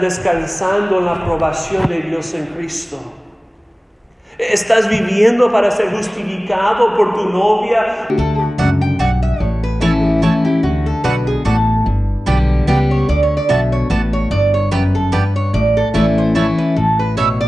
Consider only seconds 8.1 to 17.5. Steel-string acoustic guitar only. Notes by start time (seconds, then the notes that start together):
8.18 D3
8.59 F#2
8.99 G2
9.40 A2
9.81 E3 A3 C#4 E4
10.22 E3 A3 C#4 E4
10.45 C#4 E4
10.64 D3
11.05 B2
11.45 A2
11.86 G2
12.26 D3 G3 B3 G4
12.68 G3 B3 G4
13.09 D3
13.49 B2
13.90 A2
14.31 G2
14.72 F#2
15.13 G2
15.54 A2
15.94 E3 A3 C#4 E4
16.35 E3 A3 C#4 E4
16.76 A2
17.17 B2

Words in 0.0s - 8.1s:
descansando en la aprobación de Dios en Cristo? ¿Estás viviendo para ser justificado por tu novia